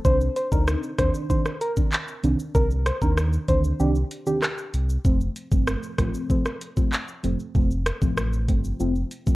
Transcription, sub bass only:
0.05 C2
0.52 D2
0.99 D#2
2.24 C2
2.55 C2
3.02 D#2
3.49 D2
3.80 C2
4.74 C2
5.05 F1
5.52 G1
5.99 A1
7.24 F1
7.55 F1
8.02 A1
8.49 G1
8.80 F1

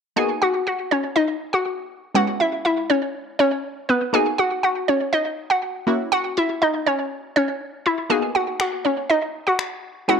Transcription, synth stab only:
0.16 A#3 B3 D#4 F#4
2.15 G#3 B3 C#4 E4
4.13 A#3 B3 D#4 F#4
5.87 A#3 C#4 E4 F#4
8.10 A#3 B3 D#4 F#4
10.08 G#3 B3 C#4 E4

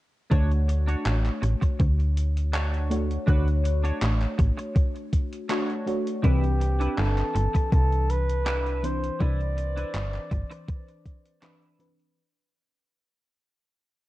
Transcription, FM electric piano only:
0.30 A3 D4 F#4 C#5
2.90 A3 D4 F#4 C#5
3.26 A3 D4 F#4 C#5
5.49 A3 D4 F#4 C#5
5.86 A3 D4 F#4 C#5
6.22 E3 C4 D4 B4
8.83 E3 C4 D4 C5
9.19 E3 C4 D4 B4
11.42 E3 C4 D4 B4
11.79 E3 C4 D4 B4

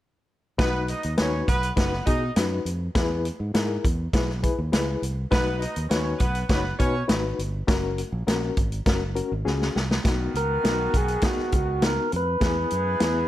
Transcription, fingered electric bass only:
0.59 B1
1.05 D#2
1.20 D#2
1.48 B1
1.77 F#1
2.07 B2
2.36 F#2
2.65 F2
2.96 E2
3.40 G#2
3.55 G#2
3.85 E2
4.13 B1
4.58 D#2
4.73 C#2
5.02 C2
5.32 B1
5.77 D#2
5.91 D#2
6.21 B1
6.50 F#1
6.80 B2
7.09 G#1
7.39 G1
7.68 F#1
8.12 A#1
8.27 A#1
8.57 G#1
8.87 F#1
9.32 G#1
9.46 C#2
9.76 C2
10.05 B1
10.34 C#2
10.65 B1
10.94 B1
11.39 muted fingered electric bass stroke
11.53 C#2
12.13 F2
12.41 E2
12.72 F#2
13.01 E2

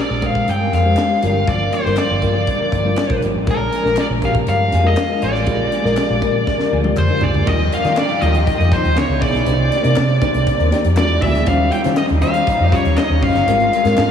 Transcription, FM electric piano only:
Already playing: G#3 D4 G4 C5
0.21 G#3 D4 G4 A#4
0.85 G#3 D4 G4 C5
1.09 G#3 D4 G4 C5
1.22 G3 D4 F4 A#4
1.85 G3 D4 F4 A#4
2.22 G3 D4 F4 A#4
2.85 G3 D4 F4 A#4
3.09 G3 D4 F4 A#4
3.46 G#3 D4 F4 A#4
3.84 G#3 D4 F4 A#4
4.22 G#3 D4 F4 G4
4.84 G#3 D4 F4 A#4
5.08 G#3 D4 F4 A#4
5.46 G#3 D4 F4 G4
5.83 G#3 D4 F4 A#4
6.21 G#3 D4 F4 A#4
6.83 G#3 D4 F4 G4
7.10 G#3 D4 F4 A#4
7.46 G3 D#4 F4 D5
7.84 G3 D#4 F4 D5
8.21 G3 D#4 F4 D#5
8.71 G3 D#4 F4 D5
8.95 B3 D#4 E4 C#5
9.20 B3 D#4 E4 G#4
9.45 A#3 D4 D#4 C5
9.83 A#3 D4 D#4 D5
10.21 A#3 D4 D#4 C5
10.71 A#3 D4 D#4 G4
10.96 G#3 E4 F#4 D5
11.22 G#3 E4 F#4 D5
11.46 G3 C#4 F4 C5
11.84 G3 C#4 F4 C5
12.21 G3 C#4 F4 C5
12.71 G3 C#4 F4 G4
13.21 G3 C#4 F4 D#5
13.47 G#3 C4 F4 A#4
13.84 G#3 C4 F4 A#4

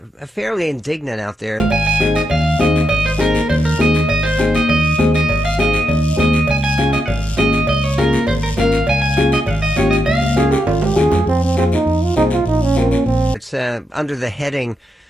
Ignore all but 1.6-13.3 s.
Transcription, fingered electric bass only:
1.71 G#1
2.30 D#2
2.60 D#2
2.90 G#1
3.50 D#2
3.79 D#2
4.10 G#1
4.69 D#2
4.99 D#2
5.29 G#1
5.88 D#2
6.18 D#2
6.48 C#2
7.08 G#1
7.38 G#1
7.68 C#2
8.27 G#1
8.57 G#1
8.88 C#2
9.47 G#1
9.77 G#1
10.06 C#2
10.67 G#1
10.96 D#2
11.12 F2
11.26 F2
11.86 F2
12.16 C2
12.46 A#1
13.06 A#1

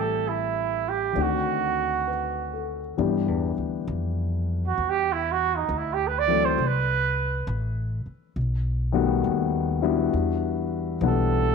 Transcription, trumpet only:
0.00 A4
0.28 E4
0.89 G4
1.22 F#4
4.67 F#4
4.90 G4
5.13 E4
5.32 F#4
5.57 D#4
5.78 E4
5.94 G4
6.07 B4
6.19 D5
6.45 C5
6.67 B4
11.08 A4

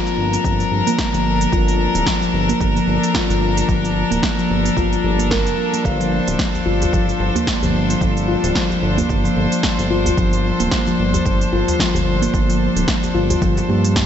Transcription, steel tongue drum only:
Already playing: F4
0.45 F3
0.60 F3
0.87 A#3
1.14 F3
1.52 F4
2.06 F3
2.22 F3
2.49 A#3
2.76 F3
3.15 F4
3.69 F3
3.84 F3
4.11 A#3
4.38 F3
4.77 F4
5.04 F3
5.19 A#3
5.31 A#4
5.73 A#3
6.00 F3
6.66 F4
6.93 F3
7.08 F3
7.35 A#3
7.63 F3
8.28 F4
8.55 F3
8.71 F3
8.98 A#3
9.25 F3
9.90 F4
10.18 F3
10.33 F3
10.60 A#3
10.87 F3
11.53 F4
11.79 F3
11.95 F3
12.22 A#3
12.49 F3
13.15 F4
13.42 F3
13.57 F3
13.69 A#3
13.84 G3

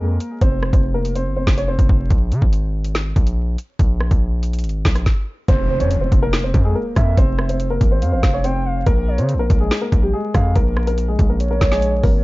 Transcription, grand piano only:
0.00 A#3 A#4
0.41 C4 C5
0.73 C4 C5
0.94 A#3 A#4
1.15 C4 C5
1.36 C4 C5
1.58 C#4 C#5
1.68 C4 C5
5.49 C4 C5
5.80 C#4 C#5
6.01 C4 C5
6.23 A#3 A#4
6.44 C4 C5
6.65 G#3 G#4
6.75 A#3 A#4
7.18 C4 C5
7.49 C4 C5
7.70 A#3 A#4
7.91 C4 C5
8.12 C4 C5
8.34 C#4 C#5
8.44 C4 C5
8.86 A#3 A#4
9.18 C4 C5
9.39 A#3 A#4
9.60 G#3 G#4
9.82 A#3 A#4
10.03 G3 G4
10.13 G#3 G#4
10.56 A#3 A#4
10.87 A#3 A#4
11.08 G#3 G#4
11.30 A#3 A#4
11.51 A#3 A#4
11.72 G#3 G#4
12.03 A#3 A#4

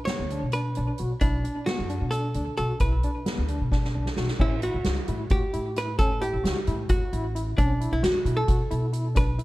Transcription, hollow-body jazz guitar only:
0.05 C#5
0.53 B4
1.21 D4
1.66 F#4
2.11 A4
2.58 A4
2.81 B4
4.41 E4
4.63 F#4
5.31 G4
5.78 B4
5.99 A4
6.22 G4
6.90 F#4
7.58 D4
7.93 E4
8.04 F#4
8.37 A4
9.17 B4

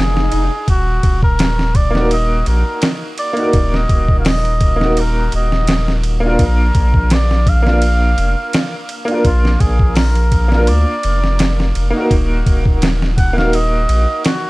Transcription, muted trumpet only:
Already playing: G#4
0.70 F#4
1.24 A#4
1.76 D5
2.13 D#5
2.48 A#4
3.19 D5
3.76 D#5
4.20 F5
4.28 D#5
5.00 A#4
5.36 D#5
6.44 A#4
7.13 D5
7.49 F5
9.26 F4
9.60 G#4
9.96 A#4
10.68 D5
13.18 F#5
13.38 F5
13.55 D#5
14.26 F#4

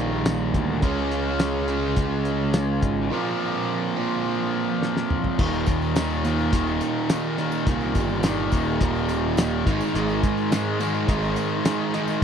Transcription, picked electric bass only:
Already playing: A#1
0.55 D2
0.83 C#2
1.97 C#2
2.83 G#1
5.39 D#1
5.68 D#2
6.53 D#1
7.67 C2
7.95 G1
8.53 D#1
8.81 D#1
9.67 G#1
9.94 G#1
10.24 G#2
11.08 G#1

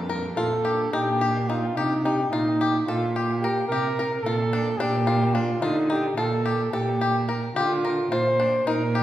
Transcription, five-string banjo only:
0.09 A#4
0.37 F4
0.65 G4
0.93 D#4
1.21 G4
1.50 D#4
1.77 G4
2.05 D#4
2.33 F4
2.61 G4
2.88 A4
3.16 G4
3.44 A#4
3.72 G4
3.99 A#4
4.26 F4
4.53 D4
4.80 D4
5.07 F4
5.35 D4
5.62 F4
5.90 D#4
6.17 F4
6.46 G4
6.73 A4
7.01 G4
7.29 A#4
7.56 G4
7.85 A#4
8.12 F4
8.40 D4
8.67 D#4
8.95 G4

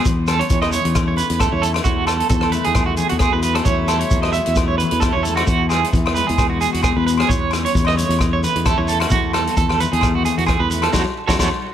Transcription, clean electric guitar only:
0.06 muted clean electric guitar stroke
0.28 A4
0.39 C#5
0.62 D#5
0.72 C#5
1.08 C#5
1.17 B4
1.40 A4
1.52 C#5
1.62 A4
1.74 muted clean electric guitar stroke
1.84 F#4
2.07 A4
2.30 A4
2.52 B4
2.65 G#4
2.86 F#4
2.97 G#4
3.09 F#4
3.19 G#4
3.33 B4
3.42 B4
3.55 A4
3.65 C#5
3.88 A4
3.99 C#5
4.22 D#5
4.33 E5
4.68 C#5
4.78 B4
5.00 A4
5.13 C#5
5.23 A4
5.36 F#4
5.47 F#4
5.69 G#4
5.92 muted clean electric guitar stroke
6.14 B4
6.27 G#4
6.50 F#4
6.61 G#4
6.73 F#4
6.83 G#4
6.96 B4
7.07 B4
7.19 G#4
7.29 C#5
7.65 C#5
7.87 D#5
7.97 C#5
8.33 C#5
8.44 B4
8.66 A4
8.78 C#5
8.88 A4
9.01 F#4
9.11 F#4
9.34 A4
9.57 A4
9.80 B4
9.92 G#4
10.15 F#4
10.25 G#4
10.38 F#4
10.46 G#4
10.60 B4
10.71 B4
10.83 A4
10.93 F#4 A4 C#5
11.27 F#4 A4 C#5
11.39 F#4 A4 C#5

